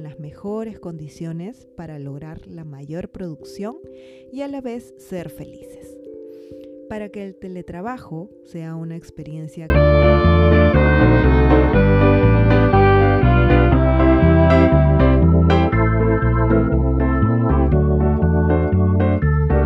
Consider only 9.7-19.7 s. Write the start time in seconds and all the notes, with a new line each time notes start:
9.73 D2 D3 A3 D4 F4 A4 D5
10.02 A3 D4 F4 A4 D5
10.24 E2
10.51 A3 D4 F4 A4 D5
10.74 D2 D3 A3 C4 D#4 F#4 C5
11.01 A#1 D4 D#4 F#4 A4 C5
11.23 C2 C4 F#4 A4
11.50 D4 D#4 F#4 A4 C5
11.73 G1 G2 G3 B3 D4 G4 B4
12.01 B3 D4 G4 B4 D5
12.23 A1
12.50 B3 D4 G4 B4 D5
12.73 G1 B3 D4 G4
13.00 B3 D4 G4 B4 F5
13.22 B1 B3 D4 F4
13.50 B1 B3 D4 G4 B4 D5
13.71 C2 C3 G3 C4 D#4 E4
13.78 E4
13.99 C4 E4 G4 C5 E5
14.22 E2
14.50 C4 E4 G4 C5 E5
14.72 D2
14.99 C2 C4 E4 G4 C5 D5
15.22 E2 C4 E4 A4
15.50 C4 E4 G4 C5 G5
15.72 A1 A2 E4 A4 C5
16.00 A3 C4 E4 A4
16.22 A#1
16.50 E3 A3 C4 E4 A#4 C5
16.72 C2 C4 E4 A4
17.00 A3 C4 E4 A4 C5
17.22 A#2
17.49 C#2 A3 C4 E4 G4 A4
17.72 D2 D3 F#3 A3 D4 F#4
18.00 A3 D4 F#4 A4
18.22 E2 A3 D4 F#4
18.49 A3 D4 F#4 C5
18.72 F#2
19.00 A3 D4 F#4 C5
19.22 D2 A4
19.50 C#2 A3 D4 F#4 G4 A4 A#4